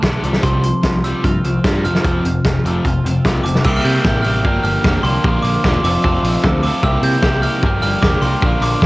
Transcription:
Already playing: D4 A5
0.02 B1 D3 A3 D4, kick, snare, closed hi-hat
0.23 C2 C3 F3 G3, closed hi-hat
0.33 snare
0.43 C2 C3 F3 G3 C6, kick, closed hi-hat
0.64 C3 F3 C6, closed hi-hat
0.83 C2 C3 F3, kick, snare, closed hi-hat
1.04 C3 F3 G3 E6, closed hi-hat
1.24 G2 C3 F3 F4 F6, kick, closed hi-hat
1.44 C2 C3 F3 C4, closed hi-hat
1.64 G2 C3 F3 G3, kick, snare, closed hi-hat
1.84 F1 F2 C3 F3 F6, closed hi-hat
1.95 snare
2.04 F1 F2 C3 F3, kick, closed hi-hat
2.24 F1 F2 C3, closed hi-hat
2.45 F1 F2 C3 F3, kick, snare, closed hi-hat
2.64 F1 F2 C3 F3 A3, closed hi-hat
2.85 F1 F2 C3 F4, kick, closed hi-hat
3.04 F1 F2 C3 C4, closed hi-hat
3.25 C2 F2 C3 F3, kick, snare, closed hi-hat
3.44 F1 F2 C3 C4 D6, closed hi-hat
3.55 snare
3.64 C2 C3 G3 A#3 E4 G4 E6, kick, crash
3.77 F6
3.85 C3 G6, open hi-hat
4.04 A1 C3 G3 A#3 E4 G4, kick, snare
4.22 C3 G3 A#3 E4 F6, open hi-hat
4.27 G4
4.44 G1 G2 D3 F3 G3 A#3 D4 G4 A#4, kick
4.64 G1 F6, open hi-hat
4.84 F1 G2 D3 F3 G3 A#3 D4 G4 A#4, kick, snare
5.03 C2 G2 D3 F3 G3 A#3 D4 G4 C6, open hi-hat
5.08 A#4
5.24 A#1 A#2 D3 F3 A#3 D4 F4 A#4, kick
5.42 A#1 D6, open hi-hat
5.64 E1 A#2 D3 F3 A#3 D4 F4 A#4, kick, snare
5.83 F1 F2 C3 F3 A3 C4 D4 F4 A4 D6, open hi-hat
6.04 F1 F2 C3 F3 A3 C4 D4 F4 A4, kick
6.23 A#1, open hi-hat
6.42 D2 F2 C3 F3 A3 C4 D4 F4 A4, kick, snare
6.63 F2 C3 F3 A3 C4 D4 F4 A4 D6, open hi-hat
6.83 C2 C3 G3 A#3 E4 G4 E6, kick
7.02 C3 G6, open hi-hat
7.23 C2 C3 G3 A#3 E4, kick, snare
7.27 G4
7.42 C3 G3 A#3 F6, open hi-hat
7.46 E4 G4
7.63 G1 G2 D3 F3 G3 A#3 D4 G4 A#4, kick
7.82 G1 F6, open hi-hat
8.02 F1 G2 D3 F3 G3 A#3 A#4 D6, kick, snare
8.06 D4 G4
8.21 C2 G2 D3 F3 G3 A#3 A#4 C6, open hi-hat
8.26 D4 G4
8.42 A#1 A#2 D3 F3 A#3 D4 A#4, kick
8.46 F4
8.61 A#1 D6, open hi-hat
8.81 A#1 A#2, kick, snare

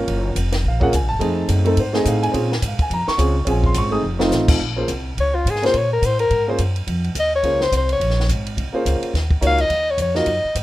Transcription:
Already playing: A#3 C#4 F4 A#4
0.08 F#1, kick, ride
0.35 F1, kick, hi-hat pedal, ride
0.52 snare, ride
0.64 A#1, kick
0.68 F5
0.80 A#3 C#4 F4 G#4 F#5, kick
0.92 C#2 G#5, kick, hi-hat pedal, ride
1.02 A#1
1.09 F#1 A5
1.19 F2 A3 C4 D#4 G#4, kick, ride
1.48 F#2, kick, hi-hat pedal, ride
1.65 A3 C4 D#4 A4, ride
1.77 G#2 C5, kick, ride
1.93 A3 C4 D#4 G#4 D#5, snare
2.05 A2 F5, kick, hi-hat pedal, ride
2.23 G#5, ride
2.32 A#2 C4 C#4 F4 G#4, kick, ride
2.52 snare
2.62 G#2, kick, hi-hat pedal, ride
2.68 F5
2.79 G#5, muted upright bass stroke, kick, ride
2.90 F2 A#5, kick, ride
3.08 C#6, muted upright bass stroke, snare
3.17 C#2 C4 C#4 F4 G#4, kick, hi-hat pedal, ride
3.45 A#1 C4 C#4 F4 G#4, kick, ride
3.51 G#5
3.64 C6, kick
3.74 G#1 C#6, kick, hi-hat pedal, ride
3.90 A3 C4 D#4 G#4 D#6
4.03 F1
4.19 A3 C4 D#4 F4, snare
4.31 A1, snare, hi-hat pedal
4.48 kick, crash
4.60 A#1, kick
4.76 A#3 C#4 F4 G#4 C5
4.88 C2, kick, hi-hat pedal, ride
5.17 C#2 C#5, kick, ride
5.35 F4
5.45 G#2, kick, hi-hat pedal, ride
5.50 G#4
5.56 snare
5.62 A#3 C#4 F4 G#4 C5, snare, ride
5.74 A#2 C#5, kick, ride
5.93 A#4
6.02 A2, kick, hi-hat pedal, ride
6.06 C5
6.19 A#4, ride
6.30 G#2, kick, ride
6.47 A#3 C#4 F4 G#4 C5
6.58 F#2, kick, hi-hat pedal, ride
6.76 ride
6.87 F2, kick, ride
7.04 ride
7.15 D#2, kick, hi-hat pedal, ride
7.19 D#5
7.36 C#5
7.43 C#2 A#3 C#4 F4 G#4 C5, kick, ride
7.61 C5, snare
7.72 C2, kick, hi-hat pedal, ride
7.77 C5
7.89 C#5, ride
8.00 A#1, kick, ride
8.10 snare
8.20 snare
8.29 G#1, kick, hi-hat pedal, ride
8.46 ride
8.57 C2, kick, ride
8.73 A#3 C#4 F4 G#4 C5, muted upright bass stroke
8.85 C#2, kick, hi-hat pedal, ride
9.01 muted upright bass stroke, ride
9.13 D#2, kick, snare, ride
9.31 kick
9.41 C#2 A#3 D#4 F4 F#4 C#5, kick, hi-hat pedal, ride
9.47 F5
9.58 D#5, ride
9.70 D#2, kick, ride
9.91 C#5
9.98 F2, kick, hi-hat pedal, ride
10.02 C#5
10.15 A#3 D#4 F4 F#4 A#4 D#5, snare
10.26 F#2, kick, ride
10.44 muted upright bass stroke
10.55 G#2, kick, hi-hat pedal, ride

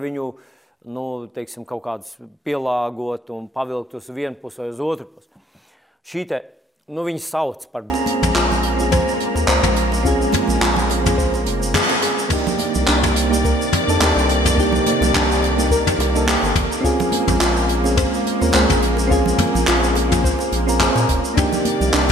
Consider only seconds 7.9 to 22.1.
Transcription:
Already playing: G#3 A#3 C4 C#4 F4 G#4 A#4 A#5
7.94 high bongo, shaker
8.06 closed hi-hat, high conga
8.22 A#1, mid tom, low conga, shaker
8.35 A#1 F4, clap, high bongo, shaker
8.52 low conga, shaker
8.63 closed hi-hat
8.77 C4 C#4 F4, high conga, shaker
8.81 G#4
8.91 C5, kick, mid tom, high bongo, shaker
9.08 shaker
9.20 closed hi-hat
9.35 D#2, high bongo, shaker
9.48 C#2 C5, clap, high conga, shaker
9.63 A#1, mid tom, shaker
9.76 closed hi-hat
9.92 high bongo, shaker
10.03 C4 C#4 F4, kick, shaker
10.07 G#4
10.21 shaker
10.32 closed hi-hat, mid tom, high bongo, high conga, low conga
10.48 A#1, low conga, shaker
10.61 A#1 F4, clap, shaker
10.76 low conga, shaker
10.90 closed hi-hat, high bongo
11.03 C4 C#4 F4, mid tom, high conga, shaker
11.07 G#4
11.18 C5, kick, shaker
11.34 high bongo, shaker
11.46 F1, closed hi-hat
11.63 shaker
11.74 G#4, clap, mid tom, high conga, shaker
11.89 high bongo, shaker
12.02 G#4, closed hi-hat
12.19 shaker
12.29 C3 D#3 A#3 D4 D#4 D5, kick, mid tom, crash, shaker
12.33 G4
12.47 high bongo, low conga, shaker
12.59 closed hi-hat, high conga
12.75 C2, low conga, shaker
12.87 C2 D4, clap, shaker
13.03 mid tom, high bongo, shaker
13.16 closed hi-hat
13.30 A#3 D4 D#4 G4, high conga, shaker
13.44 A#4, kick, high bongo, shaker
13.61 shaker
13.73 closed hi-hat, mid tom
13.87 F2 A#3 D4 D#4 A4, shaker
13.99 D#2 A#3 D4 D#4 G4 A#4, clap, high bongo, high conga, shaker
14.16 C2, shaker
14.29 closed hi-hat
14.45 mid tom, high bongo, shaker
14.55 A#3 D4 D#4, kick
14.59 G4, shaker
14.73 low conga, shaker
14.86 closed hi-hat, high conga
15.01 C2, high bongo, low conga, shaker
15.14 C2 D4, clap, mid tom, shaker
15.32 shaker
15.43 closed hi-hat, high bongo
15.57 A#3 D4 D#4 G4, high conga, shaker
15.71 A#4, kick, shaker
15.87 mid tom, shaker
15.98 C2, closed hi-hat, high bongo
16.14 A#3 D4 D#4 A4, shaker
16.27 A#3 D4 D#4 G4 A#4, clap, high conga, shaker
16.43 G1, high bongo, shaker
16.55 G1, kick, closed hi-hat, mid tom
16.72 shaker
16.81 C4 C#4 F4, kick
16.85 G#3 G#4, shaker
17.00 high bongo, low conga, shaker
17.12 closed hi-hat, high conga
17.28 A#1, mid tom, low conga, shaker
17.40 A#1 F4, clap, high bongo, shaker
17.57 shaker
17.69 closed hi-hat
17.83 C4 C#4 F4 G#4, high conga, shaker
17.97 C5, kick, mid tom, high bongo, shaker
18.14 shaker
18.26 closed hi-hat
18.40 D#2 C4 C#4 F4 A#4, high bongo, shaker
18.52 C#2 C4 C#4 F4 G#4 C5, clap, high conga, shaker
18.70 A#1, mid tom, shaker
18.82 closed hi-hat
18.97 high bongo, shaker
19.07 C4 C#4 F4, kick
19.11 G#4, shaker
19.26 low conga, shaker
19.38 closed hi-hat, mid tom, high bongo, high conga
19.55 A#1, low conga, shaker
19.67 A#1 F4, clap, shaker
19.84 shaker
19.95 closed hi-hat, high bongo
20.10 C4 C#4 F4 G#4, mid tom, high conga, shaker
20.24 C5, kick, shaker
20.39 high bongo, shaker
20.52 A#1, closed hi-hat
20.67 C4 C#4 F4 A#4, shaker
20.79 C4 C#4 F4 G#4 C5, clap, mid tom, high conga, shaker
20.95 A#2, high bongo, shaker
21.09 F1, kick, closed hi-hat
21.25 shaker
21.34 C3 A#3 D4 D#4 D5, kick, mid tom
21.38 D#3 G4, shaker
21.53 high bongo, low conga, shaker
21.65 closed hi-hat, high conga
21.80 C2, low conga, shaker
21.93 C2 D4, clap, shaker

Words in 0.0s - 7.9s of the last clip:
viņu nu, teiksim, kaut kādus pielāgot un pavilkt uz vienu pusi vai uz otru pusi. Šī te, nu, viņa sauc par